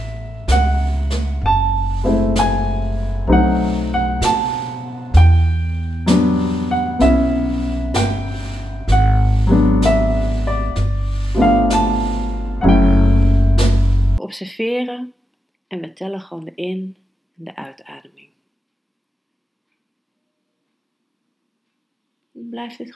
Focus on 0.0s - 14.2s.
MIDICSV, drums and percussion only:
0, 0, Header, 1, 2, 480
1, 0, Start_track
1, 0, Tempo, 936037
1, 727, Time_signature, 4, 2, 24, 8
1, 7272, End_track
2, 0, Start_track
2, 0, Title_t, "Drums"
2, 247, Note_on_c, 9, 25, 35
2, 247, Note_on_c, 9, 38, 39
2, 247, Note_on_c, 9, 44, 46
2, 298, Note_off_c, 9, 38, 0
2, 298, Note_off_c, 9, 44, 0
2, 565, Note_on_c, 9, 38, 25
2, 617, Note_off_c, 9, 38, 0
2, 725, Note_off_c, 9, 25, 0
2, 725, Note_on_c, 9, 25, 34
2, 1208, Note_off_c, 9, 25, 0
2, 1208, Note_on_c, 9, 25, 29
2, 1208, Note_on_c, 9, 38, 39
2, 1208, Note_on_c, 9, 44, 43
2, 1259, Note_off_c, 9, 38, 0
2, 1259, Note_off_c, 9, 44, 0
2, 1684, Note_off_c, 9, 25, 0
2, 1684, Note_on_c, 9, 25, 29
2, 2162, Note_off_c, 9, 25, 0
2, 2162, Note_on_c, 9, 25, 35
2, 2162, Note_on_c, 9, 38, 43
2, 2162, Note_on_c, 9, 44, 57
2, 2214, Note_off_c, 9, 38, 0
2, 2214, Note_off_c, 9, 44, 0
2, 2637, Note_off_c, 9, 25, 0
2, 2637, Note_on_c, 9, 25, 28
2, 2637, Note_on_c, 9, 38, 24
2, 2688, Note_off_c, 9, 38, 0
2, 3115, Note_off_c, 9, 25, 0
2, 3115, Note_on_c, 9, 25, 35
2, 3115, Note_on_c, 9, 38, 43
2, 3115, Note_on_c, 9, 44, 49
2, 3166, Note_off_c, 9, 38, 0
2, 3166, Note_off_c, 9, 44, 0
2, 3590, Note_off_c, 9, 25, 0
2, 3590, Note_on_c, 9, 25, 39
2, 3590, Note_on_c, 9, 38, 26
2, 3642, Note_off_c, 9, 38, 0
2, 4072, Note_off_c, 9, 25, 0
2, 4072, Note_on_c, 9, 25, 39
2, 4072, Note_on_c, 9, 38, 45
2, 4072, Note_on_c, 9, 44, 53
2, 4124, Note_off_c, 9, 38, 0
2, 4124, Note_off_c, 9, 44, 0
2, 4554, Note_off_c, 9, 25, 0
2, 4554, Note_on_c, 9, 25, 33
2, 4554, Note_on_c, 9, 38, 22
2, 4606, Note_off_c, 9, 38, 0
2, 5036, Note_off_c, 9, 25, 0
2, 5036, Note_on_c, 9, 25, 35
2, 5036, Note_on_c, 9, 38, 36
2, 5036, Note_on_c, 9, 44, 47
2, 5088, Note_off_c, 9, 38, 0
2, 5088, Note_off_c, 9, 44, 0
2, 5516, Note_off_c, 9, 25, 0
2, 5516, Note_on_c, 9, 25, 32
2, 5516, Note_on_c, 9, 38, 25
2, 5567, Note_off_c, 9, 38, 0
2, 6000, Note_off_c, 9, 25, 0
2, 6000, Note_on_c, 9, 25, 37
2, 6000, Note_on_c, 9, 38, 41
2, 6000, Note_on_c, 9, 44, 49
2, 6052, Note_off_c, 9, 38, 0
2, 6052, Note_off_c, 9, 44, 0
2, 6480, Note_off_c, 9, 25, 0
2, 6480, Note_on_c, 9, 25, 28
2, 6963, Note_off_c, 9, 25, 0
2, 6963, Note_on_c, 9, 25, 30
2, 6963, Note_on_c, 9, 38, 41
2, 6963, Note_on_c, 9, 44, 48
2, 7014, Note_off_c, 9, 38, 0
2, 7014, Note_off_c, 9, 44, 0
2, 7272, Note_off_c, 9, 25, 0
2, 7272, End_track
0, 0, End_of_file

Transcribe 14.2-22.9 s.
observeren en we tellen gewoon de in- en de uitademing. Blijf dit